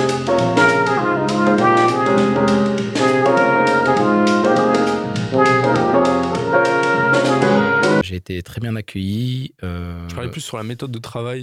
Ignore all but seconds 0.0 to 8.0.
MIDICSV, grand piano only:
0, 0, Header, 1, 2, 480
1, 0, Start_track
1, 0, Tempo, 298063
1, 620, Time_signature, 4, 2, 24, 8
1, 12903, End_track
2, 0, Start_track
2, 0, Title_t, "Grand piano"
2, 0, Program_c, 0, 0
2, 435, Note_on_c, 0, 48, 58
2, 446, Note_on_c, 0, 65, 54
2, 457, Note_on_c, 0, 70, 55
2, 461, Note_on_c, 0, 73, 64
2, 1065, Note_off_c, 0, 48, 0
2, 1071, Note_off_c, 0, 65, 0
2, 1076, Note_off_c, 0, 70, 0
2, 1078, Note_off_c, 0, 73, 0
2, 2349, Note_on_c, 0, 58, 53
2, 2353, Note_on_c, 0, 63, 57
2, 2365, Note_on_c, 0, 68, 58
2, 2369, Note_on_c, 0, 72, 66
2, 2983, Note_off_c, 0, 58, 0
2, 2985, Note_off_c, 0, 63, 0
2, 2991, Note_off_c, 0, 68, 0
2, 2993, Note_off_c, 0, 72, 0
2, 3310, Note_on_c, 0, 56, 56
2, 3312, Note_on_c, 0, 61, 55
2, 3316, Note_on_c, 0, 67, 48
2, 3335, Note_on_c, 0, 70, 53
2, 3482, Note_off_c, 0, 56, 0
2, 3483, Note_off_c, 0, 61, 0
2, 3485, Note_off_c, 0, 67, 0
2, 3494, Note_off_c, 0, 70, 0
2, 3781, Note_on_c, 0, 56, 56
2, 3792, Note_on_c, 0, 61, 49
2, 3793, Note_on_c, 0, 67, 49
2, 3805, Note_on_c, 0, 70, 65
2, 4419, Note_off_c, 0, 56, 0
2, 4425, Note_off_c, 0, 61, 0
2, 4425, Note_off_c, 0, 67, 0
2, 4431, Note_off_c, 0, 70, 0
2, 5234, Note_on_c, 0, 60, 60
2, 5237, Note_on_c, 0, 65, 52
2, 5244, Note_on_c, 0, 73, 69
2, 5245, Note_on_c, 0, 70, 53
2, 5685, Note_off_c, 0, 60, 0
2, 5687, Note_off_c, 0, 65, 0
2, 5690, Note_off_c, 0, 73, 0
2, 5691, Note_off_c, 0, 70, 0
2, 5723, Note_on_c, 0, 58, 50
2, 5728, Note_on_c, 0, 63, 42
2, 5733, Note_on_c, 0, 68, 42
2, 5748, Note_on_c, 0, 72, 51
2, 6350, Note_off_c, 0, 58, 0
2, 6353, Note_off_c, 0, 63, 0
2, 6355, Note_off_c, 0, 68, 0
2, 6363, Note_off_c, 0, 72, 0
2, 7134, Note_on_c, 0, 58, 59
2, 7136, Note_on_c, 0, 63, 50
2, 7150, Note_on_c, 0, 68, 48
2, 7157, Note_on_c, 0, 72, 60
2, 7589, Note_off_c, 0, 58, 0
2, 7590, Note_off_c, 0, 63, 0
2, 7603, Note_off_c, 0, 68, 0
2, 7607, Note_off_c, 0, 72, 0
2, 7613, Note_on_c, 0, 58, 49
2, 7614, Note_on_c, 0, 63, 56
2, 7630, Note_on_c, 0, 68, 50
2, 7636, Note_on_c, 0, 70, 62
2, 8255, Note_off_c, 0, 58, 0
2, 8256, Note_off_c, 0, 63, 0
2, 8264, Note_off_c, 0, 68, 0
2, 8266, Note_off_c, 0, 70, 0
2, 9068, Note_on_c, 0, 58, 54
2, 9068, Note_on_c, 0, 63, 51
2, 9075, Note_on_c, 0, 68, 57
2, 9078, Note_on_c, 0, 72, 60
2, 9522, Note_off_c, 0, 58, 0
2, 9522, Note_off_c, 0, 63, 0
2, 9526, Note_off_c, 0, 68, 0
2, 9527, Note_off_c, 0, 72, 0
2, 9548, Note_on_c, 0, 48, 55
2, 9555, Note_on_c, 0, 65, 50
2, 9567, Note_on_c, 0, 70, 52
2, 9570, Note_on_c, 0, 73, 71
2, 10183, Note_off_c, 0, 48, 0
2, 10186, Note_off_c, 0, 65, 0
2, 10192, Note_off_c, 0, 70, 0
2, 10194, Note_off_c, 0, 73, 0
2, 10510, Note_on_c, 0, 72, 63
2, 10517, Note_on_c, 0, 65, 58
2, 10524, Note_on_c, 0, 70, 56
2, 10536, Note_on_c, 0, 73, 66
2, 11143, Note_off_c, 0, 72, 0
2, 11147, Note_off_c, 0, 65, 0
2, 11150, Note_off_c, 0, 70, 0
2, 11156, Note_off_c, 0, 73, 0
2, 11459, Note_on_c, 0, 60, 56
2, 11475, Note_on_c, 0, 65, 43
2, 11477, Note_on_c, 0, 70, 49
2, 11486, Note_on_c, 0, 73, 58
2, 11917, Note_off_c, 0, 60, 0
2, 11925, Note_off_c, 0, 65, 0
2, 11926, Note_off_c, 0, 70, 0
2, 11930, Note_off_c, 0, 73, 0
2, 11934, Note_on_c, 0, 56, 71
2, 11935, Note_on_c, 0, 61, 63
2, 11940, Note_on_c, 0, 66, 62
2, 11949, Note_on_c, 0, 71, 66
2, 12113, Note_off_c, 0, 56, 0
2, 12114, Note_off_c, 0, 61, 0
2, 12116, Note_off_c, 0, 66, 0
2, 12121, Note_off_c, 0, 71, 0
2, 12596, Note_on_c, 0, 56, 58
2, 12600, Note_on_c, 0, 61, 49
2, 12603, Note_on_c, 0, 66, 58
2, 12610, Note_on_c, 0, 71, 56
2, 12870, Note_off_c, 0, 56, 0
2, 12872, Note_off_c, 0, 61, 0
2, 12873, Note_off_c, 0, 66, 0
2, 12877, Note_off_c, 0, 71, 0
2, 12903, End_track
0, 0, End_of_file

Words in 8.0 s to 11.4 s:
j'ai été très bien accueilli. Je parlais plus sur la méthode de travail.